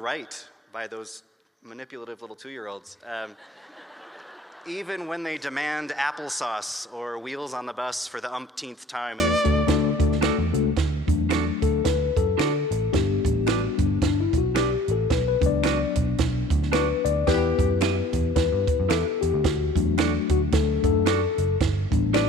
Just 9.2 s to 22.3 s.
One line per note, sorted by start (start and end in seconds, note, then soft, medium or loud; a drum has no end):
9.20 9.33 E2 medium
9.20 9.35 A3 medium
9.20 9.35 D4 medium
9.20 9.35 F#4 medium
9.20 9.35 B4 medium
9.20 10.18 D5 loud
9.44 9.63 D2 medium
9.44 9.60 A3 medium
9.44 9.60 D4 medium
9.44 9.60 F#4 medium
9.44 9.60 A4 loud
9.44 kick medium
9.44 closed hi-hat medium
9.67 9.92 D3 loud
9.67 9.89 A3 loud
9.67 9.89 D4 loud
9.67 9.89 F#4 medium
9.67 9.89 A4 loud
9.67 kick medium
9.67 snare loud
9.67 closed hi-hat loud
9.99 10.29 D2 medium
9.99 10.14 A3 medium
9.99 10.15 D4 medium
9.99 10.15 F#4 medium
9.99 10.15 A4 medium
9.99 kick medium
9.99 closed hi-hat medium
10.12 snare soft
10.21 10.43 A3 medium
10.21 10.35 D4 medium
10.21 10.43 D4 medium
10.21 10.43 F#4 medium
10.21 10.35 F#4 medium
10.21 10.35 A4 medium
10.21 10.43 A4 medium
10.21 10.36 D5 loud
10.21 finger snap loud
10.21 snare loud
10.21 closed hi-hat medium
10.39 10.51 E2 medium
10.53 10.71 C#2 medium
10.53 10.69 A3 medium
10.53 10.69 D4 medium
10.53 10.69 F#4 medium
10.53 10.69 A4 medium
10.53 closed hi-hat medium
10.76 11.01 D2 loud
10.76 kick medium
10.76 snare loud
10.76 closed hi-hat medium
11.07 11.50 E2 medium
11.07 11.81 F#3 medium
11.07 11.81 A3 soft
11.07 11.81 D4 medium
11.07 kick loud
11.07 closed hi-hat medium
11.29 11.43 D4 medium
11.29 11.44 F#4 medium
11.29 11.44 A4 loud
11.29 11.44 D5 medium
11.29 finger snap medium
11.29 snare loud
11.29 closed hi-hat medium
11.62 11.80 D2 medium
11.62 11.86 A4 loud
11.62 kick medium
11.62 closed hi-hat medium
11.85 12.09 D2 medium
11.85 12.18 B4 loud
11.85 kick medium
11.85 snare loud
11.85 closed hi-hat loud
12.16 12.34 F#2 medium
12.16 12.96 A4 loud
12.16 kick medium
12.16 closed hi-hat medium
12.38 12.63 D3 medium
12.38 12.52 D4 medium
12.38 12.52 F#4 loud
12.38 12.52 A4 medium
12.38 12.52 D5 medium
12.38 finger snap loud
12.38 snare loud
12.38 closed hi-hat medium
12.71 12.88 A1 loud
12.71 closed hi-hat medium
12.92 13.17 G1 medium
12.92 13.76 G3 medium
12.92 13.77 B3 soft
12.92 13.77 D4 medium
12.92 13.49 G4 medium
12.92 kick medium
12.92 snare loud
12.92 closed hi-hat medium
13.25 13.66 A1 medium
13.25 kick medium
13.25 closed hi-hat medium
13.46 13.60 D4 medium
13.46 13.77 F#4 medium
13.46 13.61 G4 medium
13.46 13.61 B4 medium
13.46 13.61 D5 medium
13.46 finger snap medium
13.46 snare loud
13.46 closed hi-hat medium
13.77 13.96 G1 medium
13.77 13.99 G3 soft
13.77 13.99 B3 soft
13.77 13.99 D4 medium
13.77 kick medium
13.77 closed hi-hat medium
14.02 14.26 G1 medium
14.02 14.21 D4 medium
14.02 kick loud
14.02 snare loud
14.02 closed hi-hat loud
14.20 14.39 E4 medium
14.33 14.75 B1 medium
14.33 kick medium
14.33 closed hi-hat medium
14.38 14.55 F#4 medium
14.55 14.69 D4 medium
14.55 14.69 G4 medium
14.55 14.93 G4 medium
14.55 14.69 B4 medium
14.55 14.69 D5 medium
14.55 finger snap loud
14.55 snare loud
14.55 closed hi-hat medium
14.88 15.05 A1 medium
14.88 15.09 A4 medium
14.88 closed hi-hat medium
15.10 15.35 B1 loud
15.10 15.27 B4 medium
15.10 kick medium
15.10 snare loud
15.10 closed hi-hat medium
15.28 15.47 B4 loud
15.41 15.83 C#2 medium
15.41 17.23 F#3 medium
15.41 17.23 B3 soft
15.41 17.23 D4 medium
15.41 kick loud
15.41 closed hi-hat medium
15.46 15.97 D5 medium
15.63 15.77 D4 medium
15.63 15.78 F#4 medium
15.63 15.78 B4 medium
15.63 15.78 D5 medium
15.63 finger snap medium
15.63 snare loud
15.63 closed hi-hat medium
15.96 16.13 B1 medium
15.96 kick medium
15.96 closed hi-hat medium
16.18 16.43 B1 loud
16.18 kick medium
16.18 snare loud
16.18 closed hi-hat loud
16.50 16.92 D2 medium
16.50 kick medium
16.50 closed hi-hat medium
16.63 snare soft
16.72 16.86 D4 medium
16.72 16.86 F#4 medium
16.72 16.86 B4 medium
16.72 17.06 B4 loud
16.72 16.86 D5 medium
16.72 finger snap loud
16.72 snare loud
16.72 closed hi-hat medium
17.05 17.22 D2 loud
17.05 17.28 D5 loud
17.05 closed hi-hat medium
17.27 17.52 E2 loud
17.27 17.68 E3 medium
17.27 17.68 B3 medium
17.27 19.40 B3 soft
17.27 19.41 E4 medium
17.27 17.68 G4 loud
17.27 19.20 G4 medium
17.27 18.34 B4 medium
17.27 kick loud
17.27 snare loud
17.27 closed hi-hat medium
17.59 18.00 F#2 medium
17.59 kick loud
17.59 closed hi-hat medium
17.81 17.95 E4 medium
17.81 17.95 G4 medium
17.81 17.95 B4 medium
17.81 17.95 E5 medium
17.81 finger snap medium
17.81 snare loud
17.81 closed hi-hat medium
18.13 18.30 E2 medium
18.13 kick medium
18.13 closed hi-hat medium
18.36 18.48 E2 medium
18.36 18.92 B4 loud
18.36 kick medium
18.36 snare loud
18.36 closed hi-hat medium
18.53 18.64 G2 medium
18.67 kick medium
18.67 closed hi-hat medium
18.80 18.88 F#2 medium
18.89 19.02 E2 medium
18.89 19.02 E4 medium
18.89 19.03 G4 medium
18.89 19.23 A4 medium
18.89 19.03 B4 medium
18.89 19.03 E5 medium
18.89 finger snap loud
18.89 snare loud
18.89 closed hi-hat medium
19.21 19.31 E2 medium
19.21 19.45 G4 medium
19.21 closed hi-hat medium
19.34 19.42 D2 medium
19.44 19.69 D2 loud
19.44 20.30 F#4 medium
19.44 kick loud
19.44 snare loud
19.44 closed hi-hat medium
19.75 20.17 E2 medium
19.75 20.81 F#3 medium
19.75 20.82 A3 soft
19.75 20.82 D4 medium
19.75 kick medium
19.75 closed hi-hat medium
19.98 20.11 D4 medium
19.98 20.11 F#4 medium
19.98 20.12 A4 medium
19.98 20.12 D5 medium
19.98 finger snap medium
19.98 snare loud
19.98 closed hi-hat medium
20.29 20.47 D2 medium
20.29 20.41 F#4 medium
20.29 kick medium
20.29 closed hi-hat medium
20.52 20.77 D2 medium
20.52 20.83 A4 medium
20.52 kick medium
20.52 snare loud
20.52 closed hi-hat loud
20.83 21.25 F#2 medium
20.83 21.03 F#3 medium
20.83 21.04 A3 soft
20.83 21.04 D4 medium
20.83 21.57 A4 medium
20.83 kick medium
20.83 closed hi-hat medium
21.06 21.19 D4 medium
21.06 21.20 F#4 medium
21.06 21.20 A4 medium
21.06 21.20 D5 medium
21.06 finger snap medium
21.06 snare loud
21.06 closed hi-hat medium
21.38 21.55 F#1 medium
21.38 closed hi-hat medium
21.61 21.85 G1 loud
21.61 kick loud
21.61 snare loud
21.61 closed hi-hat medium
21.91 22.29 A1 loud
21.91 22.25 G3 medium
21.91 22.25 B3 soft
21.91 22.26 D4 medium
21.91 kick medium
21.91 closed hi-hat medium
22.13 22.27 D4 medium
22.13 22.27 G4 medium
22.13 22.27 B4 medium
22.13 22.29 D5 loud
22.13 22.28 D5 medium
22.13 finger snap medium
22.13 snare loud
22.13 closed hi-hat medium